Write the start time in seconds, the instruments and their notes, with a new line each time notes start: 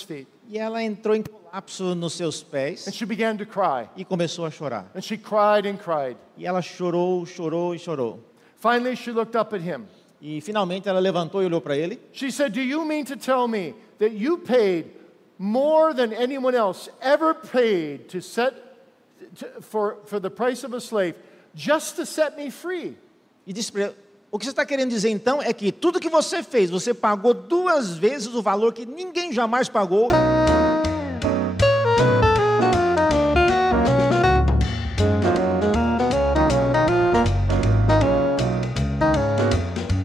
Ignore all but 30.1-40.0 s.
30.10 upright bass B1, grand piano F#3 A3 B3 C#4 D#4, tenor saxophone D#4
30.47 upright bass D#2, grand piano F#3 A3 B3 C#4 F4, hi-hat pedal, ride
30.84 upright bass F2, ride
31.22 upright bass F#2, grand piano F#3 A3 B3 C#4 D#4, ride
31.59 upright bass A2, tenor saxophone C#5, hi-hat pedal, ride
31.85 tenor saxophone A#4
31.97 upright bass B2, grand piano F#3 A3 B3 C#4 D#4, tenor saxophone B4, snare, hi-hat pedal, ride
32.09 upright bass A2
32.22 upright bass F#2, tenor saxophone A4, kick
32.35 upright bass A#2, tenor saxophone G#4, ride
32.58 grand piano F3 G#3 A#3 D4 F4, tenor saxophone F#4, snare
32.72 upright bass F2, tenor saxophone F4, hi-hat pedal, ride
32.97 tenor saxophone D#4, ride
33.09 upright bass D2, tenor saxophone D4, snare, ride
33.35 tenor saxophone F4, kick
33.48 upright bass D#2, tenor saxophone F#4, snare, ride
33.72 grand piano F#3 A#3 C#4 D#4 F4, tenor saxophone A#3, kick
33.85 upright bass B1, tenor saxophone C#4, snare, hi-hat pedal
33.98 snare
34.11 tenor saxophone F4, snare
34.23 upright bass C#2, tenor saxophone F#4, floor tom
34.36 floor tom
34.48 floor tom
34.61 upright bass D#2, kick, crash
34.85 kick
34.98 upright bass F#2, trombone G#2, tenor saxophone G#3, hi-hat pedal, ride
35.22 trombone F2, tenor saxophone F3, grand piano A#3 C#4 D#4 F4 F#4, snare, ride
35.35 upright bass F2, trombone F#2, tenor saxophone F#3, ride
35.61 trombone G#2, tenor saxophone G#3, snare
35.73 upright bass D#2, trombone A#2, tenor saxophone A#3, ride
35.98 trombone B2, tenor saxophone B3, snare
36.10 upright bass C#2, trombone C#3, tenor saxophone C#4, hi-hat pedal, ride
36.35 trombone D#3, grand piano F#3 A#3 C#4 D#4 F4, tenor saxophone D#4, ride
36.48 upright bass B1, trombone C#3, tenor saxophone C#4, hi-hat pedal, ride
36.74 trombone D#3, tenor saxophone D#4, ride
36.86 upright bass A#1, trombone F3, tenor saxophone F4, ride
37.00 upright bass F#1
37.12 upright bass D#1, trombone A#2, tenor saxophone A#3, snare
37.24 upright bass F#1, hi-hat pedal, ride
37.49 grand piano F#3 A#3 C#4 D#4 F4, snare, ride
37.63 upright bass G#1, ride
37.88 trombone D#3, tenor saxophone D#4, snare
38.00 upright bass A#1, trombone C#3, grand piano F#3 A#3 C#4 D#4 F4, tenor saxophone C#4, ride
38.24 muted upright bass stroke
38.37 upright bass B1, grand piano F#3 A#3 C#4 D#4 F4, hi-hat pedal, ride
38.63 ride
38.76 upright bass C#2, hi-hat pedal, ride
39.01 trombone D#3, tenor saxophone D#4, kick
39.13 upright bass G#2, trombone C#3, tenor saxophone C#4, ride
39.38 grand piano G#3 A#3 B3 D#4 F#4, snare, ride
39.51 upright bass F2, hi-hat pedal, ride
39.76 snare, ride
39.89 upright bass F#2, ride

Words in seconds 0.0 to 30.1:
feet. E ela entrou em colapso nos seus pés And she began to cry. e começou a chorar. And she cried and cried. E ela chorou, chorou e chorou. Finally, she looked up at him. E finalmente ela levantou e olhou para ele. She said, Do you mean to tell me that you paid more than anyone else ever paid to set to, for, for the price of a slave just to set me free? E disse para ele: O que você está querendo dizer então é que tudo que você fez, você pagou duas vezes o valor que ninguém jamais pagou